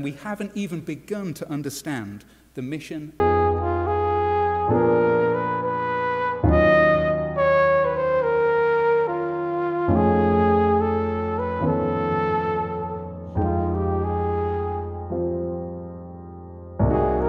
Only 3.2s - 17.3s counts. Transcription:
Already playing: F2 F3 B3 D#4 G#4
3.60 F4
3.87 G#4
4.67 A#2 F3 B3 D4 A4
4.71 G#4 A#4
5.34 B4
5.63 B4
6.43 D#2 D#3 F#3 C#4 F4
6.51 D#5
7.37 C#5
7.85 B4
7.97 C5
8.23 A#4
9.08 F4
9.87 F2 F3 A3 C#4 D#4
9.96 G#4
10.81 A4
11.39 B4
11.60 D#3 F3 B3 C#4 F4
11.67 A4
13.35 F2 F3 G#3 D#4 G5
13.44 F4
13.74 G4
14.04 G#4
15.09 F3 G3 C4 F4
16.79 C2 C3
16.85 A#3 D#4
16.91 F#4 G#4
17.21 A#4

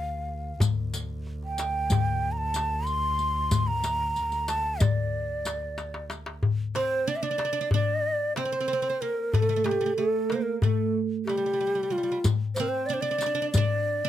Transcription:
Already playing: D2 F5
0.28 darbuka ka
0.60 D2, riq, darbuka dum
0.94 riq
1.27 darbuka ka
1.42 G5, darbuka ka
1.58 riq, darbuka tek
1.90 riq, darbuka dum
2.32 A#5
2.38 A5
2.54 riq, darbuka tek
2.86 C6, riq
3.19 riq, darbuka ka
3.51 riq, darbuka dum
3.67 A#5
3.84 riq, darbuka tek
4.16 riq
4.32 riq, darbuka ka
4.48 A5, riq, darbuka tek
4.80 D5, riq, darbuka dum
5.45 riq, darbuka tek
5.78 riq, darbuka tek
5.94 darbuka ka
6.10 riq, darbuka tek
6.26 darbuka ka
6.43 darbuka dum
6.75 C4 C5, darbuka tek
7.07 D4 D5, darbuka ka
7.16 E5
7.23 D4 D5
7.31 D4
7.38 D4, darbuka tek
7.45 D4
7.53 D4
7.61 D4
7.71 D4 D5, darbuka dum
8.36 C4 C5, darbuka tek
8.45 C4
8.52 C4
8.61 C4
8.68 C4
8.73 C4
8.82 C4
8.90 C4
9.01 A#3 A#4
9.33 A3 A4, darbuka dum
9.42 A3
9.49 A3
9.56 A3
9.64 A3 G4, darbuka tek
9.71 A3
9.81 A3
9.86 A3
9.97 A3 A4, darbuka ka
10.30 A#3 A#4, darbuka tek
10.35 C5
10.42 A#4
10.61 A3 A4, darbuka dum
11.26 G3 G4, darbuka tek
11.37 G3
11.46 G3
11.53 G3
11.61 G3
11.67 G3
11.75 G3
11.83 G3
11.90 G3 F4
11.98 G3
12.03 G3
12.12 G3
12.24 riq, darbuka dum
12.55 C5, riq, darbuka tek
12.60 C4 A#4
12.68 C5
12.86 D4 D5, riq
12.90 C5, darbuka ka
13.01 D4 D5
13.11 D4
13.18 D4, riq, darbuka tek
13.26 D4
13.35 D4
13.42 D4
13.51 D5, riq, darbuka dum
13.57 D4
14.05 D4

